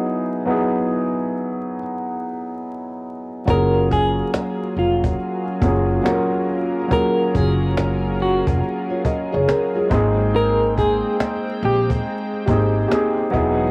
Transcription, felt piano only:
0.00 0.35 F#3 medium
0.00 0.36 B3 medium
0.00 0.36 D#4 medium
0.00 0.37 E4 medium
0.00 0.37 G#4 loud
0.46 1.76 F#3 medium
0.46 1.77 B3 medium
0.46 1.77 D#4 medium
0.46 1.78 E4 medium
0.50 1.79 G#4 medium
3.45 4.76 F#3 medium
3.45 4.77 A#3 medium
3.45 4.77 C#4 medium
3.45 4.78 F4 medium
3.50 4.79 G#4 medium
5.61 5.97 F#3 medium
5.61 5.98 A#3 medium
5.61 5.98 C#4 medium
5.61 5.99 F4 medium
5.65 5.99 G#4 medium
6.02 6.75 F#3 medium
6.02 6.76 A#3 medium
6.02 6.76 C#4 medium
6.02 6.77 F4 medium
6.07 6.77 A#4 medium
6.88 8.19 F#3 medium
6.88 8.20 A#3 medium
6.88 8.20 C#4 medium
6.88 8.21 F4 medium
6.93 8.21 G#4 medium
9.05 9.32 D#5 medium
9.34 9.47 C#5 medium
9.48 9.74 A#4 medium
9.77 9.92 G#4 medium
9.89 11.30 G#3 loud
9.89 11.30 A#3 medium
9.89 11.31 C4 medium
9.89 11.32 D#4 medium
9.94 11.32 G#4 loud
12.46 12.83 A#3 medium
12.46 12.84 C4 medium
12.46 12.84 D#4 medium
12.46 12.83 G4 medium
12.51 12.85 G#4 medium
12.88 13.33 A#3 medium
12.88 13.33 C4 medium
12.88 13.31 D#4 medium
12.88 13.32 G4 medium
12.93 13.34 G#4 loud
13.31 13.71 F#3 loud
13.31 13.71 B3 medium
13.31 13.71 D#4 loud
13.31 13.71 E4 loud
13.35 13.71 G#4 loud

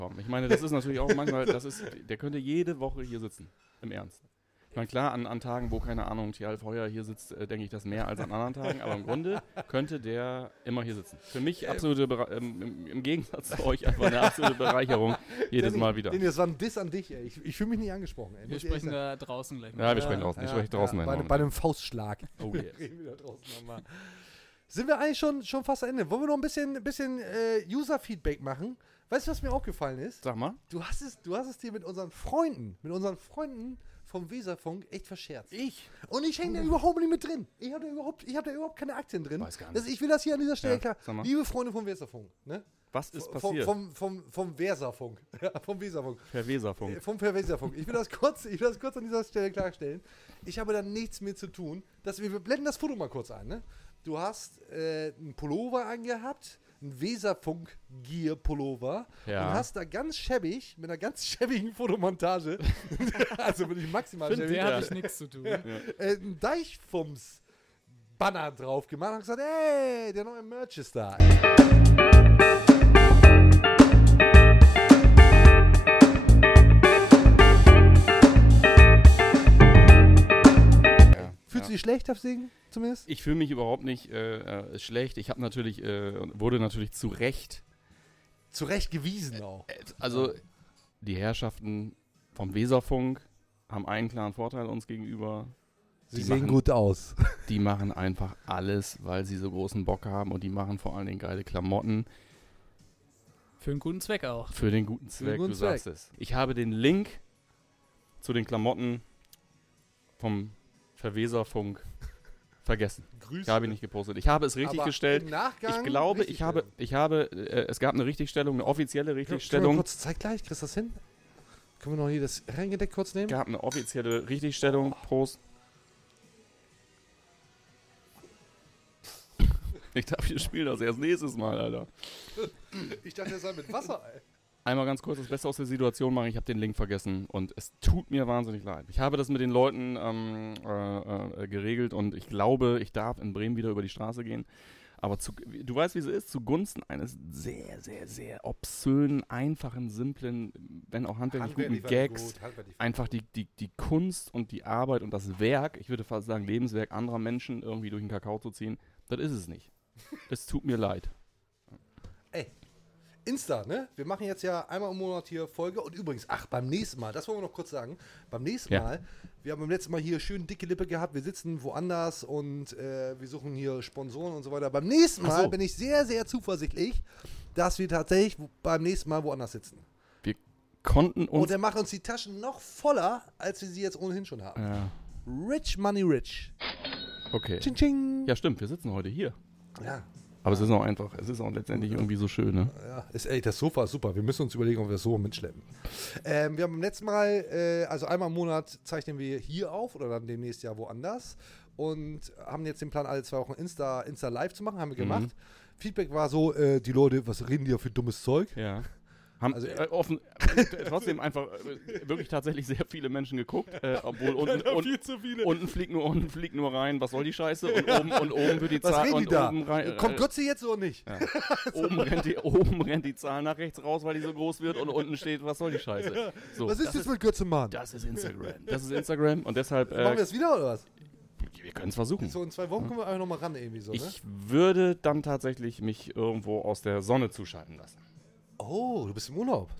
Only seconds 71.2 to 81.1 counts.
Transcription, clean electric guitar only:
71.30 muted clean electric guitar stroke soft
71.44 71.57 G4 medium
71.44 71.57 A4 medium
71.44 71.56 D#5 medium
71.71 muted clean electric guitar stroke soft
71.98 72.20 G4 medium
71.98 72.20 A4 medium
71.98 72.19 D#5 medium
72.26 muted clean electric guitar stroke medium
72.39 72.56 G4 medium
72.39 72.54 A4 medium
72.39 72.53 D#5 medium
72.54 muted clean electric guitar stroke soft
72.81 muted clean electric guitar stroke soft
72.95 73.12 G4 medium
72.95 73.09 A4 medium
72.95 73.09 F5 medium
73.09 muted clean electric guitar stroke soft
73.23 73.39 G4 medium
73.23 73.38 A4 medium
73.23 73.36 D#5 medium
73.37 muted clean electric guitar stroke medium
73.51 muted clean electric guitar stroke soft
73.64 73.77 G4 soft
73.64 73.78 A4 medium
73.64 73.77 F5 medium
73.78 muted clean electric guitar stroke soft
73.92 muted clean electric guitar stroke soft
74.20 74.33 G4 medium
74.20 74.34 A4 medium
74.20 74.34 D#5 medium
74.34 74.50 G4 medium
74.34 74.51 A4 medium
74.34 74.51 D#5 loud
74.62 muted clean electric guitar stroke soft
74.76 74.89 G4 soft
74.76 74.89 A4 soft
74.76 74.88 F5 medium
74.90 muted clean electric guitar stroke soft
75.04 muted clean electric guitar stroke soft
75.18 75.30 G4 medium
75.18 75.31 A4 medium
75.18 75.31 F5 medium
75.32 75.44 G4 soft
75.32 75.44 A4 medium
75.32 75.44 D#5 medium
75.45 75.61 G4 medium
75.45 75.59 A4 medium
75.45 75.58 D#5 medium
75.60 muted clean electric guitar stroke medium
75.74 muted clean electric guitar stroke soft
75.87 76.00 G4 soft
75.87 76.00 A4 medium
75.87 75.99 D#5 medium
76.01 muted clean electric guitar stroke soft
76.16 muted clean electric guitar stroke medium
76.43 76.59 G4 medium
76.43 76.59 A4 medium
76.43 76.58 D#5 medium
76.70 muted clean electric guitar stroke soft
76.83 77.03 G4 loud
76.83 76.98 A4 medium
76.83 76.97 D#5 medium
76.98 muted clean electric guitar stroke medium
77.26 muted clean electric guitar stroke soft
77.39 77.55 G4 medium
77.39 77.53 A4 loud
77.39 77.53 F5 medium
77.53 muted clean electric guitar stroke soft
77.67 77.87 G4 medium
77.67 77.80 A4 medium
77.67 77.79 D#5 loud
77.80 muted clean electric guitar stroke soft
77.95 muted clean electric guitar stroke soft
78.08 78.20 G4 medium
78.08 78.21 A4 medium
78.08 78.20 F5 medium
78.22 muted clean electric guitar stroke soft
78.36 muted clean electric guitar stroke soft
78.64 78.76 G4 medium
78.64 78.77 A4 medium
78.64 78.78 D#5 medium
78.77 78.93 G4 medium
78.77 78.94 A4 medium
78.77 78.94 D#5 medium
79.05 muted clean electric guitar stroke medium
79.19 79.32 G4 soft
79.19 79.32 A4 medium
79.19 79.31 F5 medium
79.33 muted clean electric guitar stroke soft
79.47 muted clean electric guitar stroke medium
79.60 79.73 G4 medium
79.60 79.73 A4 medium
79.60 79.74 F5 medium
79.74 79.87 G4 soft
79.74 79.87 A4 soft
79.74 79.87 D#5 medium
79.88 80.04 G4 medium
79.88 80.02 A4 medium
79.88 80.01 D#5 medium
80.02 muted clean electric guitar stroke soft
80.16 muted clean electric guitar stroke soft
80.30 80.43 G4 soft
80.30 80.43 A4 medium
80.30 80.42 D#5 medium
80.44 muted clean electric guitar stroke soft
80.57 muted clean electric guitar stroke medium
80.84 81.02 G4 medium
80.84 81.01 A4 medium
80.84 81.01 D#5 medium

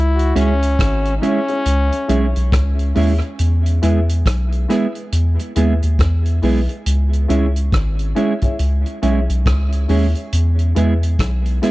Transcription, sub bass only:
0.00 0.33 C#2 loud
0.36 0.77 C#2 medium
0.79 1.20 G#1 medium
1.66 1.91 C#2 medium
2.09 2.34 B1 medium
2.36 2.52 B1 medium
2.52 2.93 C#2 medium
2.96 3.21 D#2 loud
3.39 3.80 E2 loud
3.83 4.24 E2 medium
4.26 4.67 B1 medium
5.12 5.38 E2 medium
5.56 5.81 D#2 loud
5.83 5.99 D#2 medium
5.99 6.40 E2 loud
6.43 6.68 B1 loud
6.86 7.27 C#2 loud
7.30 7.71 C#2 medium
7.73 8.14 G#1 medium
8.59 8.85 C#2 medium
9.03 9.28 B1 medium
9.30 9.45 B1 medium
9.46 9.87 C#2 medium
9.89 10.15 D#2 loud
10.33 10.74 E2 loud
10.76 11.17 E2 medium
11.19 11.60 B1 loud

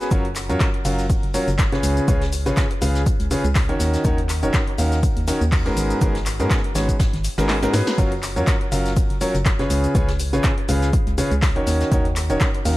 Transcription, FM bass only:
0.11 0.51 F#1 medium
0.49 0.57 F#2 loud
0.85 1.16 F#1 loud
1.23 1.38 F#1 medium
1.48 1.77 F#1 medium
1.83 2.00 C#2 medium
2.08 2.48 C#2 loud
2.46 2.53 G#1 loud
2.82 3.12 C#2 loud
3.20 3.35 C#2 medium
3.44 3.74 C#2 medium
3.80 3.97 D#2 medium
4.05 4.44 D#2 loud
4.43 4.50 D#1 loud
4.78 5.09 D#2 loud
5.17 5.32 D#2 medium
5.41 5.71 D#2 medium
5.77 5.94 G#1 medium
6.01 6.41 G#1 medium
6.40 6.47 G#2 loud
6.75 7.06 G#1 loud
7.13 7.29 G#1 medium
7.38 7.68 G#1 loud
7.74 7.82 G#2 medium
7.98 8.38 F#1 loud
8.36 8.44 F#2 loud
8.72 9.03 F#1 loud
9.10 9.25 F#1 medium
9.35 9.64 F#1 medium
9.70 9.87 C#2 medium
9.95 10.35 C#2 loud
10.33 10.40 G#1 loud
10.69 10.99 C#2 loud
11.07 11.22 C#2 medium
11.31 11.61 C#2 medium
11.67 11.84 D#2 medium
11.92 12.31 D#2 medium
12.30 12.37 D#1 loud
12.65 12.77 D#2 loud

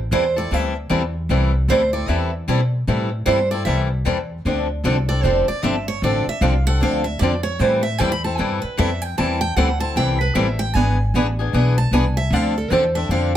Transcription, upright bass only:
0.00 0.10 A1 medium
0.11 0.50 E2 medium
0.51 0.89 D2 medium
0.90 1.28 E2 medium
1.29 1.68 C2 medium
1.68 2.07 D2 medium
2.08 2.47 E2 medium
2.48 2.86 B2 medium
2.87 3.26 A2 medium
3.26 3.65 G2 medium
3.66 4.04 C2 medium
4.05 4.44 E2 medium
4.45 4.83 D2 medium
4.84 5.22 C2 medium
5.23 5.46 F1 medium
5.49 muted upright bass stroke soft
5.63 6.01 G1 medium
6.02 6.25 A1 medium
6.26 muted upright bass stroke soft
6.41 6.80 C2 loud
6.81 7.20 D2 medium
7.20 7.59 F2 medium
7.59 7.98 A2 loud
8.00 8.38 E2 loud
8.39 8.62 G2 medium
8.63 muted upright bass stroke soft
8.78 9.17 F2 medium
9.18 9.56 E2 medium
9.56 9.95 D2 medium
9.96 10.34 C2 medium
10.35 10.73 A1 medium
10.75 11.13 G#1 medium
11.14 11.52 A1 loud
11.53 11.90 B1 medium
11.91 12.30 C2 medium
12.30 12.69 D2 loud
12.70 13.08 E2 loud
13.09 13.36 F2 medium

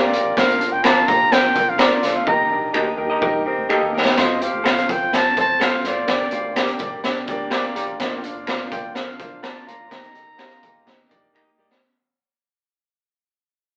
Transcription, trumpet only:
0.00 0.35 D5 medium
0.38 0.74 F5 loud
0.72 0.86 G5 loud
0.84 1.09 A5 loud
1.08 1.34 A#5 loud
1.33 1.71 G5 loud
1.69 1.83 F5 loud
1.81 2.18 D5 medium
2.17 2.27 F5 medium
2.28 2.72 A#5 loud
4.19 4.44 D#5 medium
4.42 4.93 F5 loud
4.91 5.17 G5 loud
5.16 5.38 A5 loud
5.40 5.65 A5 loud
5.64 5.89 F5 loud
5.87 6.81 D5 medium
8.02 8.17 D#5 medium
8.18 8.25 G5 medium
8.24 8.72 F5 medium
8.72 8.97 G5 medium
8.95 9.46 F5 loud
9.45 9.70 A5 medium
9.68 11.35 A#5 loud

